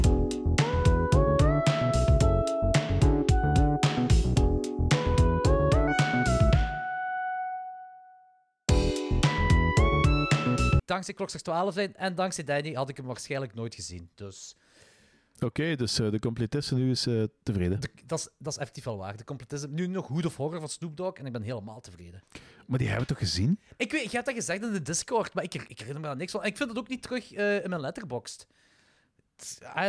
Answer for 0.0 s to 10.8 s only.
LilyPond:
<<
  \new Staff \with { instrumentName = "Analog synth lead" } { \time 4/4 \key d \lydian \tempo 4 = 111 r4 b'4 cis''8 e''4. | e''4. r8 fis''4. r8 | r4 b'4 cis''8 e''16 fis''8. e''8 | fis''2.~ fis''8 r8 |
r4 b''4 cis'''8 e'''4 e'''8 | }
  \new Staff \with { instrumentName = "FM electric piano" } { \time 4/4 \key d \lydian <b d' fis' gis'>2 <cis' e' fis' gis'>2 | <cis' e' gis' a'>4. <cis' e' fis' gis'>2~ <cis' e' fis' gis'>8 | <b d' fis' gis'>2 <cis' e' fis' gis'>2 | r1 |
<d' fis' gis' b'>2 <e' fis' gis' cis''>2 | }
  \new Staff \with { instrumentName = "Analog synth bass" } { \clef bass \time 4/4 \key d \lydian e,,8 r16 e,,16 r16 e,,16 e,8 d,16 d,16 d8 r16 b,16 b,,16 cis,16 | fis,,8 r16 fis,,16 r16 fis,,16 d8 r16 d,16 d8 r16 b,16 a,,16 b,,16 | e,,8 r16 e,,16 r16 e,,16 e,8 d,16 d,16 d8 r16 b,16 b,,16 cis,16 | r1 |
e,,8 r16 e,,16 r16 e,,16 e,8 d,16 d,16 d8 r16 b,16 b,,16 cis,16 | }
  \new DrumStaff \with { instrumentName = "Drums" } \drummode { \time 4/4 <hh bd>8 hh8 <hc hh sn>8 <hh bd>8 <hh bd>8 <hh bd>8 <hc hh sn>8 hho16 bd16 | <hh bd>8 hh8 <hc hh sn>8 <hh bd>8 <hh bd>8 <hh bd>8 <hc hh sn>8 <hho bd>8 | <hh bd>8 hh8 <hc hh sn>8 <hh bd>8 <hh bd>8 <hh bd>8 <hc hh sn>8 hho16 bd16 | <bd sn>4 r4 r4 r4 |
<cymc hh bd>8 hh8 <hc hh sn>8 <hh bd>8 <hh bd>8 <hh bd>8 <hc hh sn>8 hho16 bd16 | }
>>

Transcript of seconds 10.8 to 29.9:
dankzij Klokslag 12 zijn en dankzij Danny had ik hem waarschijnlijk nooit gezien. Dus Oké, dus eh, de completiste nu is eh, tevreden. dat is, dat is effectief wel waar. De completisme. Nu nog Hood of Horror van Snoop Dogg en ik ben helemaal tevreden. Maar die hebben we toch gezien? Ik weet, je hebt dat gezegd in de Discord, maar ik, ik herinner me daar niks van. En ik vind het ook niet terug eh, in mijn letterboxd. I